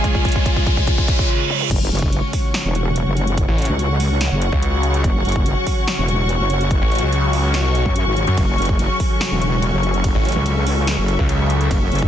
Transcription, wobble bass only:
1.71 F#1
1.92 F#1
2.65 E1
3.07 F#1
3.69 C#2
4.32 F#1
5.04 F#1
5.25 F#1
5.98 E1
6.40 F#1
7.86 F#2
8.07 G#1
8.38 F#1
8.58 F#1
9.32 E1
9.73 F#1
10.36 C#2
10.98 F#1
11.71 F#1
11.92 F#1

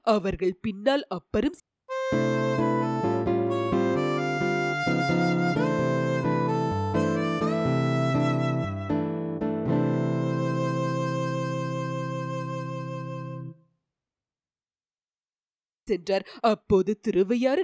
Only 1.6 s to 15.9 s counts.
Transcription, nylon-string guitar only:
2.12 C3 A3 D4 E4
2.58 A3 D4 E4
3.03 A2 G3 C#4 F4
3.26 G3 C#4 F4
3.72 G3 C4 F4
3.95 D3
4.40 G3 C4 F4
4.86 C#3 F3 B3 D#4
5.09 F3 B3 D#4
5.55 E3 A3 D4
5.79 C3
6.24 E3 A3 D4
6.71 G2
6.94 E3 A3 D4
7.41 E3 A3 D4
7.65 C3
8.14 E3 A3 D4
8.63 G2
8.89 E3 A3 D4
9.41 E3 A3 D4
9.65 C3 E3
9.70 A3 D4

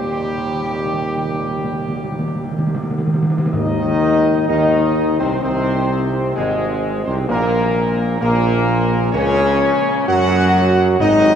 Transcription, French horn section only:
Already playing: G3
3.53 D#4
4.48 D#4
5.19 C4
5.42 C4
6.35 G#3
7.05 C4
7.28 A#3
8.20 A#3
9.15 C#4
10.08 F#4
11.00 D#4

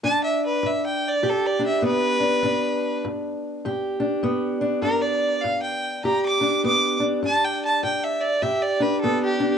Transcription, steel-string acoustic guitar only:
0.03 G2 D4
0.63 G2
1.23 G2 G4
1.59 D4
1.82 G2 B3
2.20 D4
2.43 G2 D4
3.05 G2
3.65 G2 G4
4.00 D4
4.23 G2 B3
4.61 D4
4.82 G2 D4
5.44 G2
6.04 G2 G4
6.41 D4
6.64 G2 B3
7.00 D4
7.23 G2 D4
7.83 G2
8.42 G2 G4
8.80 D4
9.03 G2 B3
9.40 D4

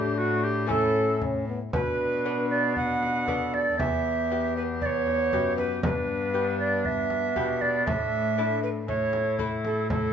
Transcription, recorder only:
Already playing: G4
0.18 F#4
0.44 G4
0.69 A4
1.73 B4
2.51 D5
2.76 F#5
3.54 D5
3.79 E5
4.57 B4
4.82 D5
4.86 C#5
5.58 B4
5.84 B4
6.60 D5
6.86 E5
7.61 D5
7.87 E5
8.63 B4
8.88 C#5
9.66 A4
9.90 A4

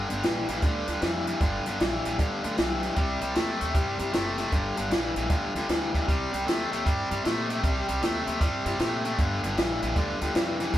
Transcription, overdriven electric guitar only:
0.09 G2 D3
0.24 G2 E3
0.49 G2 E3
0.63 G2 D3
0.88 G2 D3
1.02 G2 E3
1.27 G2 E3
1.42 G2 D3
1.67 G2 D3
1.80 G2 E3
2.04 G2 E3
2.18 G2 D3
2.43 G2 D3
2.57 G2 E3
2.82 G2 E3
2.96 C3 G3
3.21 C3 G3
3.35 C3 A3
3.60 C3 A3
3.74 C3 G3
3.99 C3 G3
4.13 C3 A3
4.37 C3 A3
4.52 G2 D3
4.77 G2 D3
4.90 G2 E3
5.16 G2 E3
5.29 G2 D3
5.55 G2 D3
5.69 G2 E3
5.94 G2 E3
6.08 C3 G3
6.32 C3 G3
6.47 C3 A3
6.72 C3 A3
6.85 C3 G3
7.11 C3 G3
7.24 C3 A3
7.49 C3 A3
7.63 C3 G3
7.88 C3 G3
8.02 C3 A3
8.26 C3 A3
8.40 C3 G3
8.65 C3 G3
8.79 C3 A3
9.04 C3 A3
9.17 G2 D3
9.43 G2 D3
9.57 G2 E3
9.82 G2 E3
9.96 G2 D3
10.21 G2 D3
10.34 G2 E3
10.60 G2 E3
10.74 G2 D3

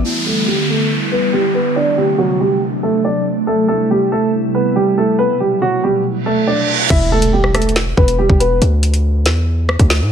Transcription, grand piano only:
0.04 E4 E5
0.26 A3 A4
0.47 G3 G4
0.69 A3 A4
1.12 B3 B4
1.33 G3 G4
1.54 B3 B4
1.76 D4 D5
1.97 G3 G4
2.18 F#3 F#4
2.40 G3 G4
2.83 A3 A4
3.05 D4 D5
3.47 A3 A4
3.68 A3 A4
3.91 G3 G4
4.12 A3 A4
4.55 B3 B4
4.76 G3 G4
4.98 A3 A4
5.19 B3 B4
5.40 G3 G4
5.62 F#3 F#4
5.83 G3 G4
6.26 A3 A4
6.47 D4 D5
6.90 E4 E5
7.12 A3 A4
7.33 G3 G4
7.54 A3 A4
7.97 B3 B4
8.19 G3 G4
8.40 B3 B4

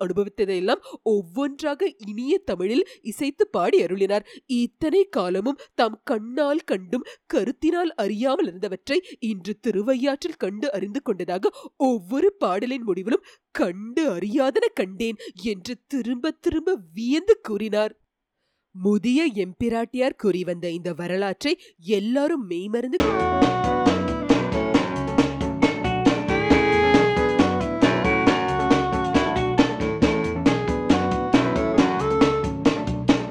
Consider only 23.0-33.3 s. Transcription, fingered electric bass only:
Already playing: A1
23.20 E2
23.43 B1
23.64 A1
23.85 F#2
24.08 A2
24.29 B1
24.52 A1
24.74 A1
24.96 C#2
25.18 C#2
25.41 G#1
25.63 A1
25.85 B1
26.28 G#1
26.50 A1
26.72 E2
26.94 B1
27.16 A1
27.38 F#2
27.61 A2
27.82 B1
28.05 A1
28.27 A1
28.48 C#2
28.71 C#2
28.92 G#1
29.14 A1
29.36 B1
29.80 G#1
30.02 A1
30.24 E2
30.46 B1
30.67 A1
30.89 F#2
31.12 A2
31.33 B1
31.56 A1
31.77 A1
31.99 C#2
32.21 C#2
32.44 G#1
32.65 A1
32.87 B1

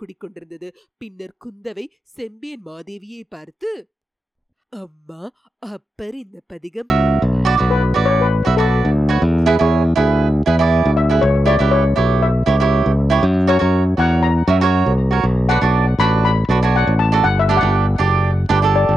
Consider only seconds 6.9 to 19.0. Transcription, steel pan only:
7.71 B4
8.06 C#5
8.21 B4
8.57 A4
10.97 E5
11.21 C#5
11.47 D5
11.71 C#5
12.23 E5
13.48 C#5
13.99 F#5
14.23 A#5
15.49 F#5
16.00 B5
16.25 B5
16.76 F#5
16.99 A5
17.24 F#5
17.39 E5
17.57 F#5
18.76 D5

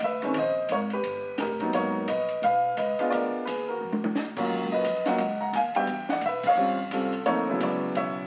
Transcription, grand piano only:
0.04 B4 E5
0.23 D#3 G#3 C4 C#4
0.38 C5 D#5
0.72 A#4 C#5
0.93 G4 B4
1.40 G4 A#4
1.60 F#3 A#3 B3 D#4
1.74 A#4 C#5
2.08 B4 D#5
2.44 B4 F5
2.77 B4 D#5
2.99 G#3 B3 D4 F4
3.10 A#4 D5
3.45 G#4 B4
3.68 F#4 A#4
4.37 F#3 A#3 C#4 F4
4.72 B4 D#5
5.06 F#3 A#3 C#4 F4 D#5 F#5
5.41 F#5 A#5
5.55 F5 G#5
5.75 G3 B3 D4 F#4 G5
5.79 E5
6.10 D5 F#5
6.26 B4 E5
6.47 C#5 F5
6.57 G3 C4 C#4 F4
6.92 G3 C4 C#4 F4 A4
7.26 F3 A#3 C4 D#4 A4 C#5
7.49 C#3 F#3 B3 E4
7.63 B4 D5
7.97 C#5 E5

